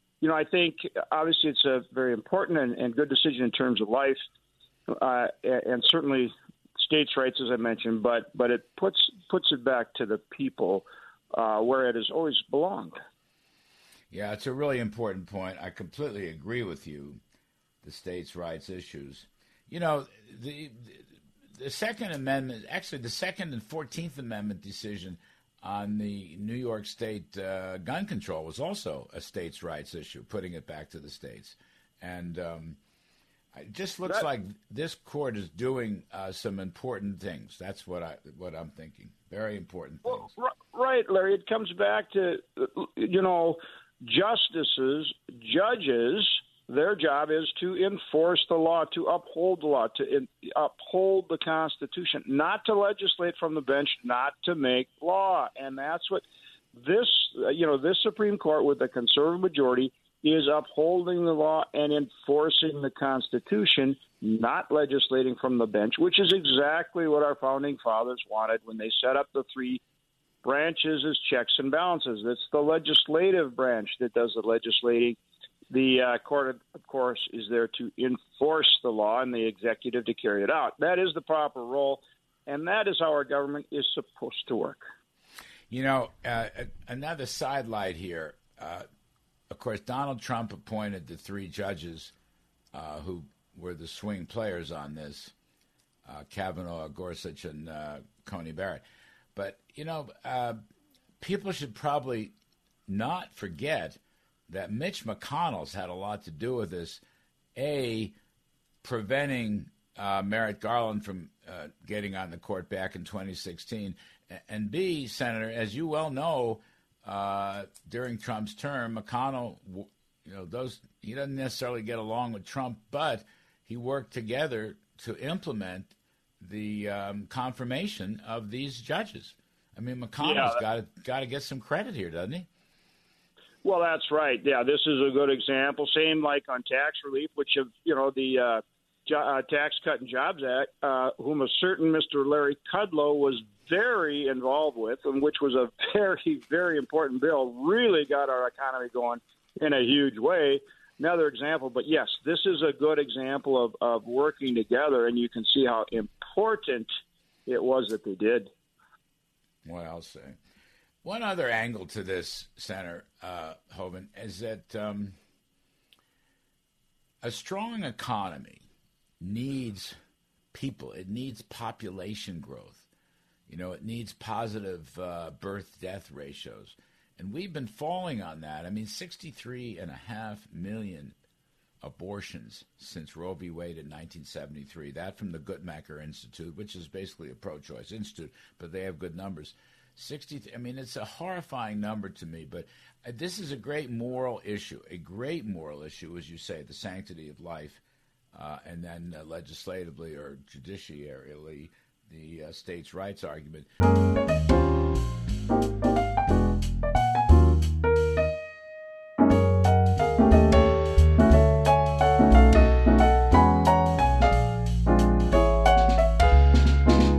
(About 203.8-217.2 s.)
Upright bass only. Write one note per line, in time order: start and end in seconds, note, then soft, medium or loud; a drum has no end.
203.80 204.11 F#2 medium
204.15 muted upright bass stroke soft
204.27 204.91 D#2 medium
204.94 205.26 A#1 medium
205.28 206.25 G#1 medium
206.27 206.91 E1 medium
206.95 207.26 A#2 medium
207.29 208.26 D#2 medium
209.30 209.93 F#2 medium
209.97 210.28 D2 medium
210.31 210.94 D#2 medium
210.97 211.28 D#2 medium
211.30 212.27 D2 medium
212.30 213.27 B1 medium
213.31 213.94 E2 medium
213.98 214.29 B1 medium
214.31 215.28 A#1 medium
215.32 216.28 A1 medium
216.31 217.19 C#2 medium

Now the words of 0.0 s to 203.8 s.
you know, I think obviously it's a very important and, and good decision in terms of life, uh, and certainly states' rights, as I mentioned. But but it puts puts it back to the people uh, where it has always belonged. Yeah, it's a really important point. I completely agree with you. The states' rights issues. You know, the, the Second Amendment, actually, the Second and Fourteenth Amendment decision on the New York State uh, gun control was also a states' rights issue, putting it back to the states. And um, it just looks that, like this court is doing uh, some important things. That's what I what I'm thinking. Very important things. Well, right, Larry. It comes back to you know justices, judges their job is to enforce the law, to uphold the law, to in, uphold the Constitution, not to legislate from the bench, not to make law. And that's what this, you know, this Supreme Court with a conservative majority is upholding the law and enforcing the Constitution, not legislating from the bench, which is exactly what our founding fathers wanted when they set up the three branches as checks and balances. It's the legislative branch that does the legislating the uh, court, of course, is there to enforce the law and the executive to carry it out. That is the proper role, and that is how our government is supposed to work. You know, uh, another sidelight here. Uh, of course, Donald Trump appointed the three judges uh, who were the swing players on this uh, Kavanaugh, Gorsuch, and uh, Coney Barrett. But, you know, people should probably not forget that Mitch McConnell's had a lot to do with this. A, preventing uh, Merrick Garland from uh, getting on the court back in 2016, and B, Senator, as you well know, uh, during Trump's term, McConnell, you know, those he doesn't necessarily get along with Trump, but he worked together to implement the um, confirmation of these judges. I mean, McConnell's yeah, got to got to get some credit here, doesn't he? Well, that's right. Yeah, this is a good example. Same like on tax relief, which of you know the uh, jo- uh, Tax Cut and Jobs Act, uh, whom a certain Mr. Larry Kudlow was very involved with, and which was a very very important bill. Really got our economy going in a huge way. Another example, but yes, this is a good example of, of working together, and you can see how important it was that they did. Well, I'll say. One other angle to this, Senator uh, Hoeven, is that um, a strong economy needs people. It needs population growth. You know, it needs positive uh, birth death ratios. And we've been falling on that. I mean, 63.5 million abortions since Roe v. Wade in 1973. That from the Guttmacher Institute, which is basically a pro choice institute, but they have good numbers. 60, I mean, it's a horrifying number to me, but uh, this is a great moral issue, a great moral issue, as you say, the sanctity of life, uh, and then uh, legislatively or judiciarily, the uh, states' rights argument.